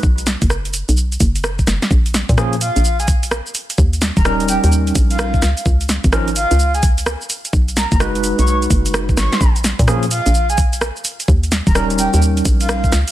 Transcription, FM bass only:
X:1
M:4/4
L:1/16
Q:"Swing 16ths" 1/4=128
K:Ebmix
V:1 name="FM bass" clef=bass
=B,,,3 ^F,,,4 B,,,3 F,,,4 F,,, z | B,,,3 B,,4 B,,,6 z3 | E,,3 E,,,4 E,,3 B,,,4 D,, z | D,,3 A,,,4 D,,6 z3 |
=B,,,3 ^F,,,4 B,,,3 F,,,4 ^G,,, z | B,,,3 B,,4 B,,,6 z3 | E,,3 E,,,4 E,,3 B,,,4 D,, z |]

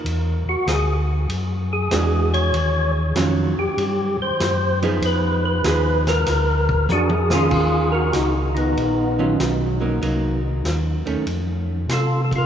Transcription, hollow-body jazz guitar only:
X:1
M:4/4
L:1/8
Q:"Swing" 1/4=96
K:Ebm
V:1 name="Hollow-body jazz guitar"
z6 [=E,^G,=D^F]2 | z2 [E,G,DF] z4 [F,CEA]- | [F,CEA]2 [F,CEA] z4 [E,DF]- | [E,DF]2 z3 [E,G,DF]2 [G,B,E] |
[G,B,E] z2 [E,=A,D] z4 |]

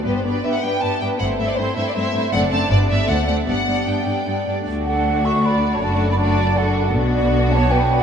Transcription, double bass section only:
X:1
M:3/4
L:1/8
Q:1/4=158
K:G
V:1 name="Double bass section" clef=bass
G,,, z4 z | G,,, z4 z | F,,, z G,,, z D,, z | G,,, z4 z |
[K:D] D,,6 | F,,,6 | B,,,6 |]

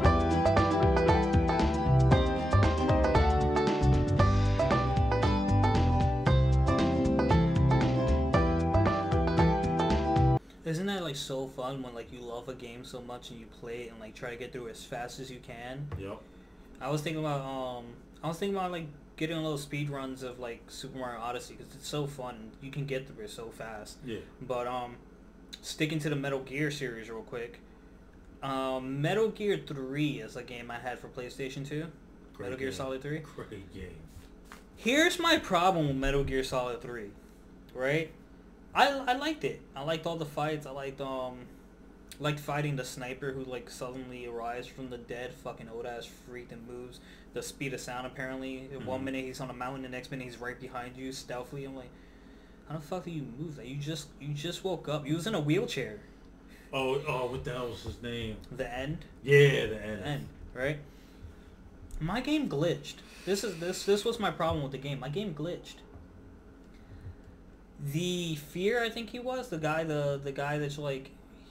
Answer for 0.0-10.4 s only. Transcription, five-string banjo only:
X:1
M:4/4
L:1/16
Q:"Swing 16ths" 1/4=116
K:G
V:1 name="Five-string banjo"
d2 z e d z2 B A z2 A z4 | c2 z d c z2 B A z2 A z4 | d2 z e d z2 B A z2 A z4 | c2 z d c z2 B A z2 A z4 |
d2 z e d z2 B A z2 A z4 |]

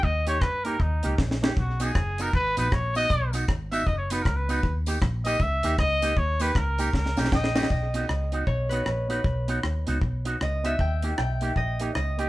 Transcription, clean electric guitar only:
X:1
M:4/4
L:1/8
Q:"Swing" 1/4=156
K:B
V:1 name="Clean electric guitar"
z [A,D=G] z [A,DG] z [A,DG] z [A,DG] | z [B,DF] z [B,DF] z [B,DF] z [B,DF] | z [B,DF] z [B,DF] z [B,DF] z [B,DF] | z [A,D=G] z [A,DG] z [A,DG] z [A,DG] |
z [A,D=G] z [A,DG] z [A,DG] z [A,DG] | z [B,DF] z [B,DF] z [B,DF] z [B,DF] | z [B,DF] z [B,DF] z [B,DF] z [B,DF] | z [A,D=G] z [A,DG] z [A,DG] z [A,DG] |]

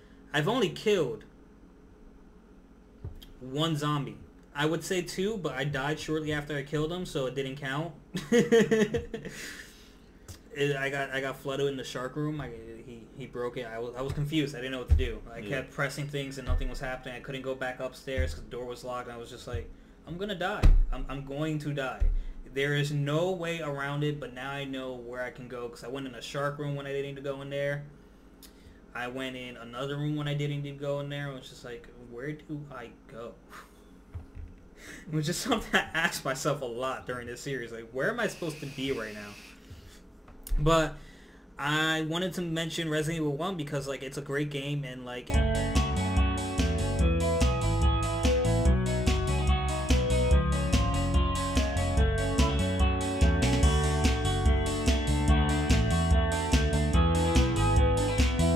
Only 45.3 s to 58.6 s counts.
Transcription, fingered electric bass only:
X:1
M:4/4
L:1/8
Q:1/4=145
K:F#dor
V:1 name="Fingered electric bass" clef=bass
F,,,2 C,, F,,3 E,, F,,, | E,,2 B,,, G,,,4 A,,, | B,,,2 F,,, C,,3 B,,, B,,, | C,,2 G,,, ^E,,,4 E,,, |
F,,,2 C,, F,,3 E,, B,,, | [K:Dlyd] D,,2 A,,, F,,,4 C,, | D,,2 A,,, E,,3 D,, D,, | E,,2 B,,, G,,,4 E,, |]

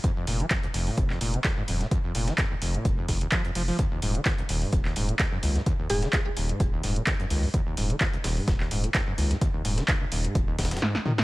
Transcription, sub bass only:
X:1
M:4/4
L:1/8
Q:"Swing 16ths" 1/4=128
K:Ebdor
V:1 name="Sub bass" clef=bass
z F,,, z F,,, F,,, F,,, z E,,, | z F,,, z F,,, F,,, F,,, z F,,, | z E,,, z E,,, E,,, E,,, z D,, | z E,,, z E,,, E,,, E,,, z D,, |
z E,,, z E,,, E,,, E,,, z D,, | z E,,, z E,,, E,,, E,,, z2 |]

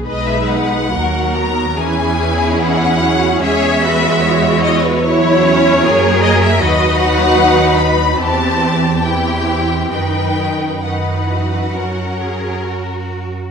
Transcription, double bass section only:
X:1
M:4/4
L:1/16
Q:1/4=72
K:B
V:1 name="Double bass section" clef=bass
B,,,4 D,,4 E,,8 | E,,12 F,,4 | D,,8 E,,8 | F,,8 F,,6- F,, z |]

